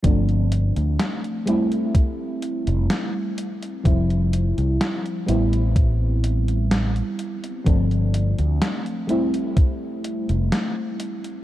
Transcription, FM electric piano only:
\new Staff \with { instrumentName = "FM electric piano" } { \time 4/4 \key f \lydian \tempo 4 = 63 <f a c' d'>4. <g a c' e'>2~ <g a c' e'>8 | <f g c' e'>4. <g b c' e'>2~ <g b c' e'>8 | <f a c' d'>4. <g a c' e'>2~ <g a c' e'>8 | }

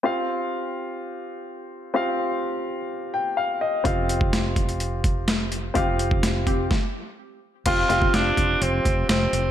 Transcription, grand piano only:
\new Staff \with { instrumentName = "Grand piano" } { \time 4/4 \key c \minor \tempo 4 = 126 << { r1 | r2 r8 g''8 f''8 ees''8 | r1 | r1 |
r1 | } \\ { <c' f' g' f''>1 | <c' f' g' f''>1 | <c' f' g' f''>1 | <c' f' g' f''>2 r2 |
<c' f' g' f''>8 <c' f' g' f''>2 r4. | } >> }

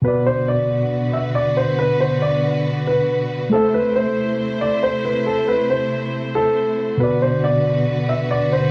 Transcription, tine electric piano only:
\new Staff \with { instrumentName = "Tine electric piano" } { \time 4/4 \key b \phrygian \tempo 4 = 138 <b, b fis' d''>1~ | <b, b fis' d''>1 | <a a' c'' e''>1~ | <a a' c'' e''>1 |
<b, b fis' d''>1 | }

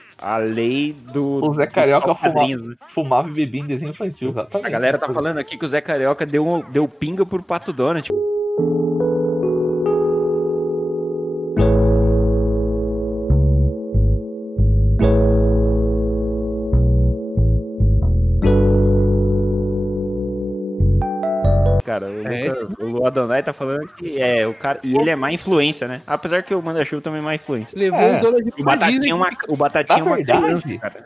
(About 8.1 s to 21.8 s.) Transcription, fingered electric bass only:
\new Staff \with { instrumentName = "Fingered electric bass" } { \clef bass \time 4/4 \key a \major \tempo 4 = 70 r1 | a,,2 cis,8 r16 gis,,16 r8 gis,,8 | a,,2 b,,8 r16 a,,16 r16 gis,,16 e,,8 | g,,2 b,,8 r16 fis,,16 r8 fis,,8 | }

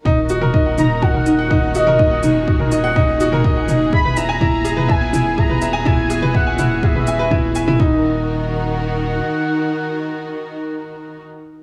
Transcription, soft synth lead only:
\new Staff \with { instrumentName = "Soft synth lead" } { \time 4/4 \key ees \phrygian \tempo 4 = 124 r4. bes''8 ges''4. ees''8~ | ees''4. r2 r8 | b''8 bes''4. gis''4 bes''4 | gis''4 ges''4 e''4. r8 |
ges''1~ | ges''1 | }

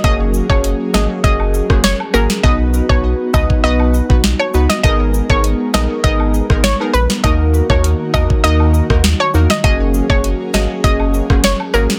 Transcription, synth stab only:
\new Staff \with { instrumentName = "Synth stab" } { \time 4/4 \key fis \mixolydian \tempo 4 = 100 <ais cis' fis' gis'>8. <ais cis' fis' gis'>8. <ais cis' fis' gis'>8 <ais cis' fis' gis'>8. <ais cis' fis' gis'>16 r8 <ais cis' fis' gis'>16 r16 | <b dis' fis' b'>8. <b dis' fis' b'>8. <b dis' fis' b'>8 <b dis' fis' b'>8. <b dis' fis' b'>16 r8 <b dis' fis' b'>16 r16 | <b dis' gis' ais'>8. <b dis' gis' ais'>8. <b dis' gis' ais'>8 <b dis' gis' ais'>8. <b dis' gis' ais'>16 r16 <b dis' gis' ais'>16 r8 | <ais dis' fis' ais'>8. <ais dis' fis' ais'>8. <ais dis' fis' ais'>8 <ais dis' fis' ais'>8. <ais dis' fis' ais'>16 r8 <ais dis' fis' ais'>16 r16 |
<ais cis' fis' gis'>8. <ais cis' fis' gis'>8. <ais cis' fis' gis'>8 <ais cis' fis' gis'>8. <ais cis' fis' gis'>16 r8 <ais cis' fis' gis'>16 r16 | }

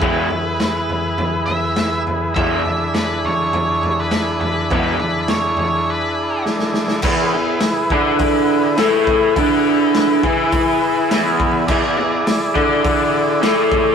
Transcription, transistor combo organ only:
\new Staff \with { instrumentName = "Transistor combo organ" } { \time 4/4 \key e \mixolydian \tempo 4 = 103 <e' gis' b'>1 | <d' e' gis'>1~ | <d' e' gis'>1 | <e' gis' b'>1~ |
<e' gis' b'>1 | <e' gis' d''>1 | }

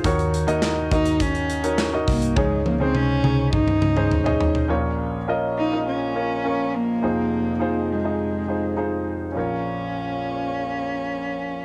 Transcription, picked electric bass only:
\new Staff \with { instrumentName = "Picked electric bass" } { \clef bass \time 4/4 \key bes \minor \tempo 4 = 103 ees,8. ees,8. ees,2 c,8 | des,8. des,8. des,4 des,4. | r1 | r1 |
r1 | }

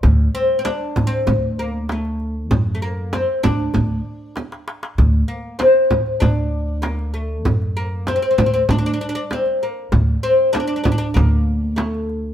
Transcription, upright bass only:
\new Staff \with { instrumentName = "Upright bass" } { \clef bass \time 4/4 \tempo 4 = 97 d,8 r4. d,2 | fis,4. d,8 d,8 r4. | d,8 r4. d,2 | fis,4. d,8 d,8 r4. |
d,8 r4. d,2 | }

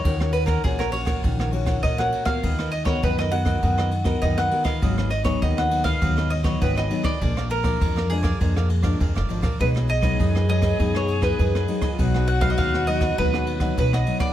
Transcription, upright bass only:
\new Staff \with { instrumentName = "Upright bass" } { \clef bass \time 4/4 \key ees \minor \tempo 4 = 100 ees,4 bes,,4 bes,,4 bes,,8 r8 | dis,4 fis,4 fis,4 fis,8 r8 | aes,,4 ees,4 ees,4 aes,,8 r8 | bes,,4 f,4 f,4 f,16 f,,16 aes,,16 bes,,16 |
b,,4 fis,4 fis,4 fis,8 r8 | b,,4 dis,4 dis,4 b,,8 r8 | }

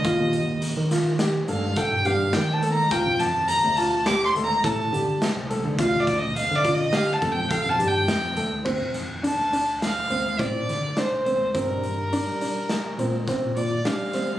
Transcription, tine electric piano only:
\new Staff \with { instrumentName = "Tine electric piano" } { \clef bass \time 5/4 \key d \phrygian \tempo 4 = 104 ees,16 ees,4 ees4~ ees16 g,8 r16 g,16 g,8 ees4 | d,16 f,4 d,4~ d,16 d,8 a,8 d8 r16 c,8 d16 | d,16 d,4 d4~ d16 f,8 r16 f,16 g,8 f,8 d,8 | d,16 f,4 d,4~ d,16 d,8 a,8 d8 r16 c,8 d,16 |
g,16 g,4 g4~ g16 bes,8 r16 bes,16 bes,8 g4 | }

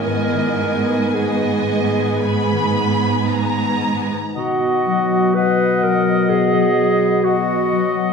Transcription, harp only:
\new Staff \with { instrumentName = "Harp" } { \time 4/4 \key gis \minor \tempo 4 = 60 <gis, dis'>16 dis16 gis16 dis'16 b'8 b'16 dis'16 gis,16 dis16 gis16 dis'16 b'16 gis'16 b'16 dis'16 | \key b \major b,16 b16 fis16 b'16 dis''16 b'16 fis16 b16 b,16 fis16 b16 b'16 dis''16 b'16 fis16 b16 | }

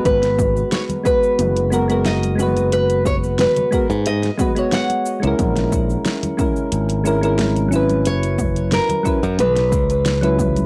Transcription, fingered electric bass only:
\new Staff \with { instrumentName = "Fingered electric bass" } { \clef bass \time 4/4 \key gis \minor \tempo 4 = 90 gis,,8. r4 r16 fis,,2~ | fis,,4 r8. gis,8 r4. cis,16 | ais,,8. r4 r16 gis,,2 | fis,,4 r8. fis,16 b,,8 cis,4~ cis,16 r16 | }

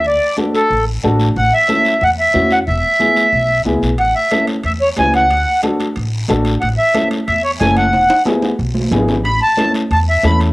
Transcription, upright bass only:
\new Staff \with { instrumentName = "Upright bass" } { \clef bass \time 4/4 \key a \major \tempo 4 = 182 d,8 r4. a,,4 a,,4 | a,,8 r4. e,4 e,4 | e,,8 r4. b,,4 cis,8 b,,8 | a,,8 r4. e,4 cis,4 |
d,8 r4. a,,4 a,,4 | a,,8 r4. e,4 fis,,4 | e,,8 r4. b,,4 gis,,4 | a,,8 r4. e,4 e,4 | }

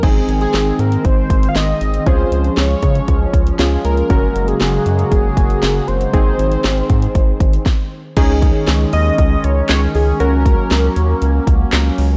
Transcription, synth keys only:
\new Staff \with { instrumentName = "Synth keys" } { \time 4/4 \key des \major \tempo 4 = 118 <c' ees' aes'>1 | <des' f' aes'>2. <des' f' aes'>4 | <des' ges' bes'>1 | <c' ees' aes'>2. r4 |
<des' ees' aes'>1 | <des' ges' bes'>1 | }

